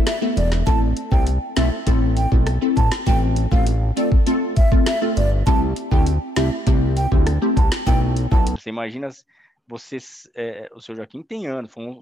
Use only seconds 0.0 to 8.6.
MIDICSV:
0, 0, Header, 1, 5, 480
1, 0, Start_track
1, 0, Key_signature, 0, "minor"
1, 0, Tempo, 600000
1, 534, Time_signature, 4, 2, 24, 8
1, 6846, End_track
2, 0, Start_track
2, 0, Title_t, "Flute"
2, 0, Program_c, 0, 73
2, 53, Note_on_c, 0, 76, 85
2, 152, Note_off_c, 0, 76, 0
2, 293, Note_on_c, 0, 74, 85
2, 392, Note_off_c, 0, 74, 0
2, 533, Note_on_c, 0, 81, 103
2, 632, Note_off_c, 0, 81, 0
2, 894, Note_on_c, 0, 79, 83
2, 993, Note_off_c, 0, 79, 0
2, 1255, Note_on_c, 0, 76, 94
2, 1353, Note_off_c, 0, 76, 0
2, 1734, Note_on_c, 0, 79, 85
2, 1833, Note_off_c, 0, 79, 0
2, 2214, Note_on_c, 0, 81, 83
2, 2313, Note_off_c, 0, 81, 0
2, 2454, Note_on_c, 0, 79, 100
2, 2553, Note_off_c, 0, 79, 0
2, 2813, Note_on_c, 0, 77, 84
2, 2912, Note_off_c, 0, 77, 0
2, 3174, Note_on_c, 0, 74, 81
2, 3273, Note_off_c, 0, 74, 0
2, 3653, Note_on_c, 0, 76, 83
2, 3752, Note_off_c, 0, 76, 0
2, 3895, Note_on_c, 0, 76, 88
2, 3993, Note_off_c, 0, 76, 0
2, 4134, Note_on_c, 0, 74, 84
2, 4233, Note_off_c, 0, 74, 0
2, 4373, Note_on_c, 0, 81, 104
2, 4472, Note_off_c, 0, 81, 0
2, 4733, Note_on_c, 0, 79, 89
2, 4832, Note_off_c, 0, 79, 0
2, 5093, Note_on_c, 0, 76, 89
2, 5192, Note_off_c, 0, 76, 0
2, 5574, Note_on_c, 0, 79, 85
2, 5673, Note_off_c, 0, 79, 0
2, 6054, Note_on_c, 0, 81, 78
2, 6153, Note_off_c, 0, 81, 0
2, 6293, Note_on_c, 0, 79, 104
2, 6392, Note_off_c, 0, 79, 0
2, 6653, Note_on_c, 0, 81, 85
2, 6752, Note_off_c, 0, 81, 0
2, 6846, End_track
3, 0, Start_track
3, 0, Title_t, "Synth stab"
3, 0, Program_c, 1, 62
3, 0, Note_on_c, 1, 64, 70
3, 0, Note_on_c, 1, 69, 82
3, 81, Note_off_c, 1, 64, 0
3, 82, Note_off_c, 1, 69, 0
3, 170, Note_on_c, 1, 57, 81
3, 172, Note_on_c, 1, 59, 73
3, 174, Note_on_c, 1, 64, 70
3, 176, Note_on_c, 1, 69, 86
3, 319, Note_off_c, 1, 57, 0
3, 320, Note_off_c, 1, 59, 0
3, 321, Note_off_c, 1, 64, 0
3, 322, Note_off_c, 1, 69, 0
3, 532, Note_on_c, 1, 57, 96
3, 534, Note_on_c, 1, 60, 87
3, 535, Note_on_c, 1, 64, 87
3, 536, Note_on_c, 1, 69, 107
3, 864, Note_off_c, 1, 57, 0
3, 865, Note_off_c, 1, 60, 0
3, 866, Note_off_c, 1, 64, 0
3, 866, Note_off_c, 1, 69, 0
3, 891, Note_on_c, 1, 57, 84
3, 892, Note_on_c, 1, 60, 78
3, 894, Note_on_c, 1, 64, 74
3, 896, Note_on_c, 1, 69, 90
3, 1039, Note_off_c, 1, 57, 0
3, 1040, Note_off_c, 1, 60, 0
3, 1041, Note_off_c, 1, 64, 0
3, 1042, Note_off_c, 1, 69, 0
3, 1251, Note_on_c, 1, 57, 81
3, 1252, Note_on_c, 1, 60, 78
3, 1254, Note_on_c, 1, 64, 75
3, 1256, Note_on_c, 1, 69, 89
3, 1399, Note_off_c, 1, 57, 0
3, 1400, Note_off_c, 1, 60, 0
3, 1401, Note_off_c, 1, 64, 0
3, 1402, Note_off_c, 1, 69, 0
3, 1492, Note_on_c, 1, 57, 93
3, 1493, Note_on_c, 1, 60, 88
3, 1495, Note_on_c, 1, 64, 87
3, 1496, Note_on_c, 1, 69, 110
3, 1824, Note_off_c, 1, 57, 0
3, 1824, Note_off_c, 1, 60, 0
3, 1825, Note_off_c, 1, 64, 0
3, 1826, Note_off_c, 1, 69, 0
3, 1852, Note_on_c, 1, 57, 80
3, 1853, Note_on_c, 1, 60, 72
3, 1855, Note_on_c, 1, 64, 72
3, 1856, Note_on_c, 1, 69, 83
3, 2000, Note_off_c, 1, 57, 0
3, 2001, Note_off_c, 1, 60, 0
3, 2001, Note_off_c, 1, 64, 0
3, 2002, Note_off_c, 1, 69, 0
3, 2090, Note_on_c, 1, 57, 80
3, 2092, Note_on_c, 1, 60, 70
3, 2093, Note_on_c, 1, 64, 71
3, 2095, Note_on_c, 1, 69, 81
3, 2239, Note_off_c, 1, 57, 0
3, 2240, Note_off_c, 1, 60, 0
3, 2240, Note_off_c, 1, 64, 0
3, 2241, Note_off_c, 1, 69, 0
3, 2451, Note_on_c, 1, 57, 96
3, 2453, Note_on_c, 1, 60, 88
3, 2455, Note_on_c, 1, 65, 84
3, 2456, Note_on_c, 1, 69, 107
3, 2783, Note_off_c, 1, 57, 0
3, 2785, Note_off_c, 1, 60, 0
3, 2785, Note_off_c, 1, 65, 0
3, 2786, Note_off_c, 1, 69, 0
3, 2811, Note_on_c, 1, 57, 80
3, 2812, Note_on_c, 1, 60, 74
3, 2815, Note_on_c, 1, 65, 77
3, 2816, Note_on_c, 1, 69, 94
3, 2960, Note_off_c, 1, 57, 0
3, 2960, Note_off_c, 1, 60, 0
3, 2961, Note_off_c, 1, 65, 0
3, 2962, Note_off_c, 1, 69, 0
3, 3171, Note_on_c, 1, 57, 83
3, 3172, Note_on_c, 1, 60, 75
3, 3174, Note_on_c, 1, 65, 74
3, 3176, Note_on_c, 1, 69, 92
3, 3319, Note_off_c, 1, 57, 0
3, 3320, Note_off_c, 1, 60, 0
3, 3321, Note_off_c, 1, 65, 0
3, 3322, Note_off_c, 1, 69, 0
3, 3411, Note_on_c, 1, 57, 99
3, 3413, Note_on_c, 1, 60, 85
3, 3414, Note_on_c, 1, 65, 86
3, 3416, Note_on_c, 1, 69, 108
3, 3743, Note_off_c, 1, 57, 0
3, 3744, Note_off_c, 1, 60, 0
3, 3745, Note_off_c, 1, 65, 0
3, 3746, Note_off_c, 1, 69, 0
3, 3772, Note_on_c, 1, 57, 78
3, 3773, Note_on_c, 1, 60, 71
3, 3774, Note_on_c, 1, 65, 73
3, 3776, Note_on_c, 1, 69, 84
3, 3920, Note_off_c, 1, 57, 0
3, 3920, Note_off_c, 1, 60, 0
3, 3921, Note_off_c, 1, 65, 0
3, 3922, Note_off_c, 1, 69, 0
3, 4011, Note_on_c, 1, 57, 78
3, 4013, Note_on_c, 1, 60, 70
3, 4014, Note_on_c, 1, 65, 72
3, 4016, Note_on_c, 1, 69, 89
3, 4159, Note_off_c, 1, 57, 0
3, 4160, Note_off_c, 1, 60, 0
3, 4161, Note_off_c, 1, 65, 0
3, 4162, Note_off_c, 1, 69, 0
3, 4372, Note_on_c, 1, 57, 96
3, 4374, Note_on_c, 1, 60, 90
3, 4375, Note_on_c, 1, 64, 88
3, 4377, Note_on_c, 1, 67, 106
3, 4704, Note_off_c, 1, 57, 0
3, 4705, Note_off_c, 1, 60, 0
3, 4705, Note_off_c, 1, 64, 0
3, 4707, Note_off_c, 1, 67, 0
3, 4731, Note_on_c, 1, 57, 86
3, 4732, Note_on_c, 1, 60, 75
3, 4734, Note_on_c, 1, 64, 81
3, 4736, Note_on_c, 1, 67, 95
3, 4879, Note_off_c, 1, 57, 0
3, 4880, Note_off_c, 1, 60, 0
3, 4881, Note_off_c, 1, 64, 0
3, 4882, Note_off_c, 1, 67, 0
3, 5091, Note_on_c, 1, 57, 79
3, 5093, Note_on_c, 1, 60, 73
3, 5095, Note_on_c, 1, 64, 77
3, 5096, Note_on_c, 1, 67, 89
3, 5240, Note_off_c, 1, 57, 0
3, 5241, Note_off_c, 1, 60, 0
3, 5242, Note_off_c, 1, 64, 0
3, 5242, Note_off_c, 1, 67, 0
3, 5332, Note_on_c, 1, 57, 99
3, 5333, Note_on_c, 1, 60, 88
3, 5335, Note_on_c, 1, 64, 90
3, 5337, Note_on_c, 1, 67, 102
3, 5664, Note_off_c, 1, 57, 0
3, 5664, Note_off_c, 1, 60, 0
3, 5666, Note_off_c, 1, 64, 0
3, 5666, Note_off_c, 1, 67, 0
3, 5691, Note_on_c, 1, 57, 81
3, 5693, Note_on_c, 1, 60, 70
3, 5694, Note_on_c, 1, 64, 75
3, 5695, Note_on_c, 1, 67, 82
3, 5839, Note_off_c, 1, 57, 0
3, 5840, Note_off_c, 1, 60, 0
3, 5841, Note_off_c, 1, 64, 0
3, 5842, Note_off_c, 1, 67, 0
3, 5932, Note_on_c, 1, 57, 79
3, 5934, Note_on_c, 1, 60, 69
3, 5935, Note_on_c, 1, 64, 74
3, 5937, Note_on_c, 1, 67, 85
3, 6080, Note_off_c, 1, 57, 0
3, 6081, Note_off_c, 1, 60, 0
3, 6081, Note_off_c, 1, 64, 0
3, 6082, Note_off_c, 1, 67, 0
3, 6291, Note_on_c, 1, 57, 101
3, 6293, Note_on_c, 1, 59, 88
3, 6294, Note_on_c, 1, 64, 90
3, 6296, Note_on_c, 1, 69, 109
3, 6624, Note_off_c, 1, 57, 0
3, 6624, Note_off_c, 1, 59, 0
3, 6625, Note_off_c, 1, 64, 0
3, 6626, Note_off_c, 1, 69, 0
3, 6650, Note_on_c, 1, 57, 81
3, 6652, Note_on_c, 1, 59, 75
3, 6654, Note_on_c, 1, 64, 74
3, 6654, Note_on_c, 1, 69, 90
3, 6799, Note_off_c, 1, 57, 0
3, 6800, Note_off_c, 1, 59, 0
3, 6801, Note_off_c, 1, 64, 0
3, 6801, Note_off_c, 1, 69, 0
3, 6846, End_track
4, 0, Start_track
4, 0, Title_t, "Analog synth bass"
4, 0, Program_c, 2, 38
4, 294, Note_on_c, 2, 28, 105
4, 507, Note_off_c, 2, 28, 0
4, 534, Note_on_c, 2, 33, 111
4, 747, Note_off_c, 2, 33, 0
4, 893, Note_on_c, 2, 36, 92
4, 1106, Note_off_c, 2, 36, 0
4, 1255, Note_on_c, 2, 35, 101
4, 1361, Note_off_c, 2, 35, 0
4, 1494, Note_on_c, 2, 33, 114
4, 1814, Note_off_c, 2, 33, 0
4, 1854, Note_on_c, 2, 35, 88
4, 2067, Note_off_c, 2, 35, 0
4, 2214, Note_on_c, 2, 33, 105
4, 2321, Note_off_c, 2, 33, 0
4, 2453, Note_on_c, 2, 33, 113
4, 2773, Note_off_c, 2, 33, 0
4, 2812, Note_on_c, 2, 33, 94
4, 3133, Note_off_c, 2, 33, 0
4, 4133, Note_on_c, 2, 31, 100
4, 4347, Note_off_c, 2, 31, 0
4, 4373, Note_on_c, 2, 36, 111
4, 4587, Note_off_c, 2, 36, 0
4, 4732, Note_on_c, 2, 38, 92
4, 4946, Note_off_c, 2, 38, 0
4, 5094, Note_on_c, 2, 36, 90
4, 5200, Note_off_c, 2, 36, 0
4, 5333, Note_on_c, 2, 36, 109
4, 5653, Note_off_c, 2, 36, 0
4, 5695, Note_on_c, 2, 38, 95
4, 5907, Note_off_c, 2, 38, 0
4, 6054, Note_on_c, 2, 36, 96
4, 6161, Note_off_c, 2, 36, 0
4, 6293, Note_on_c, 2, 35, 107
4, 6613, Note_off_c, 2, 35, 0
4, 6653, Note_on_c, 2, 35, 103
4, 6846, Note_off_c, 2, 35, 0
4, 6846, End_track
5, 0, Start_track
5, 0, Title_t, "Drums"
5, 53, Note_on_c, 9, 37, 98
5, 53, Note_on_c, 9, 38, 114
5, 53, Note_on_c, 9, 42, 79
5, 133, Note_off_c, 9, 37, 0
5, 133, Note_off_c, 9, 38, 0
5, 133, Note_off_c, 9, 42, 0
5, 297, Note_on_c, 9, 42, 58
5, 377, Note_off_c, 9, 42, 0
5, 414, Note_on_c, 9, 38, 63
5, 494, Note_off_c, 9, 38, 0
5, 534, Note_on_c, 9, 36, 112
5, 534, Note_on_c, 9, 42, 67
5, 614, Note_off_c, 9, 36, 0
5, 614, Note_off_c, 9, 42, 0
5, 773, Note_on_c, 9, 42, 58
5, 853, Note_off_c, 9, 42, 0
5, 893, Note_on_c, 9, 36, 102
5, 973, Note_off_c, 9, 36, 0
5, 1013, Note_on_c, 9, 42, 79
5, 1093, Note_off_c, 9, 42, 0
5, 1252, Note_on_c, 9, 38, 110
5, 1256, Note_on_c, 9, 42, 54
5, 1332, Note_off_c, 9, 38, 0
5, 1336, Note_off_c, 9, 42, 0
5, 1493, Note_on_c, 9, 42, 78
5, 1494, Note_on_c, 9, 36, 96
5, 1573, Note_off_c, 9, 42, 0
5, 1574, Note_off_c, 9, 36, 0
5, 1733, Note_on_c, 9, 42, 50
5, 1813, Note_off_c, 9, 42, 0
5, 1855, Note_on_c, 9, 36, 97
5, 1935, Note_off_c, 9, 36, 0
5, 1973, Note_on_c, 9, 37, 98
5, 1973, Note_on_c, 9, 42, 77
5, 2053, Note_off_c, 9, 37, 0
5, 2053, Note_off_c, 9, 42, 0
5, 2214, Note_on_c, 9, 36, 99
5, 2216, Note_on_c, 9, 42, 58
5, 2294, Note_off_c, 9, 36, 0
5, 2296, Note_off_c, 9, 42, 0
5, 2333, Note_on_c, 9, 38, 111
5, 2413, Note_off_c, 9, 38, 0
5, 2453, Note_on_c, 9, 36, 110
5, 2453, Note_on_c, 9, 42, 66
5, 2533, Note_off_c, 9, 36, 0
5, 2533, Note_off_c, 9, 42, 0
5, 2691, Note_on_c, 9, 42, 61
5, 2771, Note_off_c, 9, 42, 0
5, 2812, Note_on_c, 9, 36, 102
5, 2892, Note_off_c, 9, 36, 0
5, 2932, Note_on_c, 9, 42, 78
5, 3012, Note_off_c, 9, 42, 0
5, 3176, Note_on_c, 9, 42, 56
5, 3256, Note_off_c, 9, 42, 0
5, 3293, Note_on_c, 9, 36, 100
5, 3373, Note_off_c, 9, 36, 0
5, 3412, Note_on_c, 9, 42, 76
5, 3492, Note_off_c, 9, 42, 0
5, 3652, Note_on_c, 9, 42, 52
5, 3654, Note_on_c, 9, 36, 101
5, 3732, Note_off_c, 9, 42, 0
5, 3734, Note_off_c, 9, 36, 0
5, 3774, Note_on_c, 9, 36, 91
5, 3854, Note_off_c, 9, 36, 0
5, 3891, Note_on_c, 9, 37, 99
5, 3891, Note_on_c, 9, 38, 117
5, 3891, Note_on_c, 9, 42, 81
5, 3971, Note_off_c, 9, 37, 0
5, 3971, Note_off_c, 9, 38, 0
5, 3971, Note_off_c, 9, 42, 0
5, 4136, Note_on_c, 9, 42, 57
5, 4216, Note_off_c, 9, 42, 0
5, 4373, Note_on_c, 9, 36, 112
5, 4373, Note_on_c, 9, 42, 68
5, 4453, Note_off_c, 9, 36, 0
5, 4453, Note_off_c, 9, 42, 0
5, 4611, Note_on_c, 9, 42, 59
5, 4691, Note_off_c, 9, 42, 0
5, 4732, Note_on_c, 9, 36, 104
5, 4812, Note_off_c, 9, 36, 0
5, 4852, Note_on_c, 9, 42, 80
5, 4932, Note_off_c, 9, 42, 0
5, 5091, Note_on_c, 9, 38, 108
5, 5095, Note_on_c, 9, 42, 52
5, 5171, Note_off_c, 9, 38, 0
5, 5175, Note_off_c, 9, 42, 0
5, 5333, Note_on_c, 9, 36, 98
5, 5333, Note_on_c, 9, 42, 76
5, 5413, Note_off_c, 9, 36, 0
5, 5413, Note_off_c, 9, 42, 0
5, 5573, Note_on_c, 9, 42, 50
5, 5653, Note_off_c, 9, 42, 0
5, 5694, Note_on_c, 9, 36, 97
5, 5774, Note_off_c, 9, 36, 0
5, 5813, Note_on_c, 9, 37, 94
5, 5813, Note_on_c, 9, 42, 82
5, 5893, Note_off_c, 9, 37, 0
5, 5893, Note_off_c, 9, 42, 0
5, 6054, Note_on_c, 9, 36, 101
5, 6056, Note_on_c, 9, 42, 59
5, 6134, Note_off_c, 9, 36, 0
5, 6136, Note_off_c, 9, 42, 0
5, 6174, Note_on_c, 9, 38, 111
5, 6254, Note_off_c, 9, 38, 0
5, 6293, Note_on_c, 9, 36, 111
5, 6294, Note_on_c, 9, 42, 68
5, 6373, Note_off_c, 9, 36, 0
5, 6374, Note_off_c, 9, 42, 0
5, 6532, Note_on_c, 9, 42, 57
5, 6612, Note_off_c, 9, 42, 0
5, 6653, Note_on_c, 9, 36, 104
5, 6733, Note_off_c, 9, 36, 0
5, 6773, Note_on_c, 9, 42, 84
5, 6846, Note_off_c, 9, 42, 0
5, 6846, End_track
0, 0, End_of_file